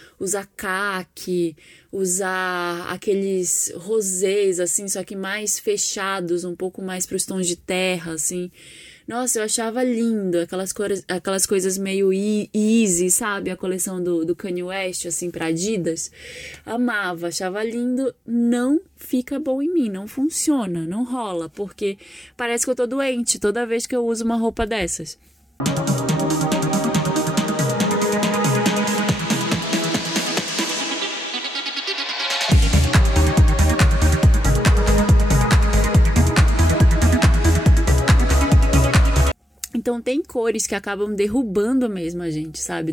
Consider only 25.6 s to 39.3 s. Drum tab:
CC |----------------|----------------|----------------|----------------|
HH |xxoxxxoxxxoxxxox|xxoxxxoxxxoxxxox|xxoxxxoxxxoxxxox|----------------|
CP |----------------|----------------|----------------|----------------|
SD |o---o---o---o---|o---o---o---o---|o-o-o-o-o-o-o-o-|--------------oo|
T2 |--o-------------|--o-------o-----|--o-------------|----------------|
BD |----------------|----------------|o---o---o---o---|----------------|

CC |x---------------|----------------|----------------|----------------|
HH |xxoxxxoxxxoxxxox|xxoxxxoxxxoxxxox|xxoxxxoxxxoxxxox|xxoxxxoxxxoxxxox|
CP |----x-------x---|----x-x-----x---|----x-------x---|----x-x-----x---|
SD |----------------|----------------|----------------|----------------|
T2 |--o-------------|--o-------o-----|--o-------------|--o-------o-----|
BD |o---o---o---o---|o---o---o---o---|o---o---o---o---|o---o---o---o---|